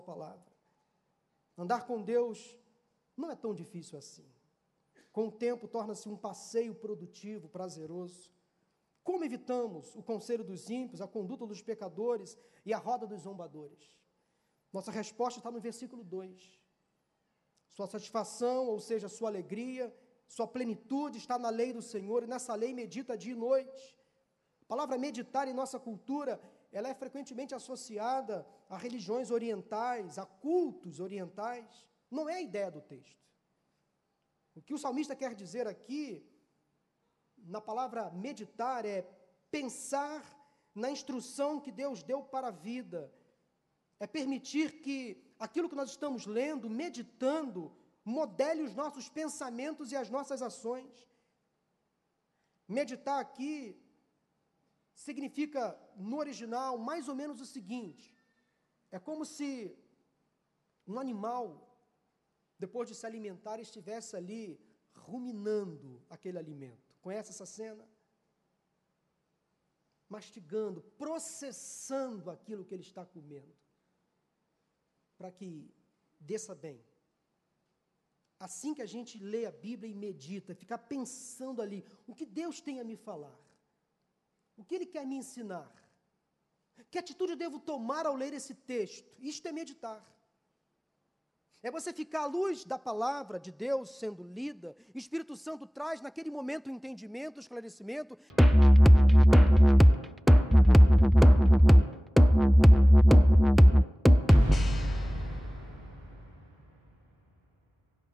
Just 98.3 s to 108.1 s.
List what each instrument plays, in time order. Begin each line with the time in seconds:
98.38 kick, snare
98.52 wobble bass C#2
98.62 open hi-hat
98.76 closed hi-hat
98.86 wobble bass C#2, kick
99.00 closed hi-hat
99.09 open hi-hat
99.23 wobble bass C#2, closed hi-hat
99.33 kick, snare
99.47 closed hi-hat
99.57 wobble bass C#2, open hi-hat
99.70 closed hi-hat
99.80 kick
99.94 closed hi-hat
100.04 open hi-hat
100.18 closed hi-hat
100.27 kick, snare
100.51 wobble bass C#2, open hi-hat
100.65 wobble bass B1, open hi-hat
100.75 kick
100.98 wobble bass C#2, open hi-hat
101.12 wobble bass C#2, closed hi-hat
101.22 kick, snare
101.36 wobble bass C#2, closed hi-hat
101.46 open hi-hat
101.59 wobble bass C#2, closed hi-hat
101.69 kick
101.83 closed hi-hat
101.93 open hi-hat
102.07 closed hi-hat
102.16 kick, snare
102.30 wobble bass C#2
102.40 open hi-hat
102.54 closed hi-hat
102.64 wobble bass C#2, kick
102.87 open hi-hat
103.01 wobble bass C#2, closed hi-hat
103.11 kick, snare
103.35 wobble bass C#2, open hi-hat
103.58 wobble bass C#2, kick
103.72 closed hi-hat
103.82 open hi-hat
103.96 closed hi-hat
104.05 kick, snare
104.29 wobble bass F#1, kick, impact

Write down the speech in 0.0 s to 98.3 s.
palavra. Andar com Deus não é tão difícil assim. Com o tempo, torna-se um passeio produtivo, prazeroso. Como evitamos o conselho dos ímpios, a conduta dos pecadores e a roda dos zombadores? Nossa resposta está no versículo 2. Sua satisfação, ou seja, sua alegria, sua plenitude está na lei do Senhor e nessa lei medita dia e noite. A palavra meditar em nossa cultura, ela é frequentemente associada a religiões orientais, a cultos orientais. Não é a ideia do texto. O que o salmista quer dizer aqui, na palavra meditar, é pensar na instrução que Deus deu para a vida, é permitir que aquilo que nós estamos lendo, meditando, modele os nossos pensamentos e as nossas ações. Meditar aqui significa, no original, mais ou menos o seguinte: é como se um animal, depois de se alimentar, estivesse ali ruminando aquele alimento. Conhece essa cena? Mastigando, processando aquilo que ele está comendo, para que desça bem. Assim que a gente lê a Bíblia e medita, ficar pensando ali, o que Deus tem a me falar? O que Ele quer me ensinar? Que atitude eu devo tomar ao ler esse texto? Isto é meditar. É você ficar à luz da palavra de Deus sendo lida, Espírito Santo traz naquele momento o entendimento, o esclarecimento,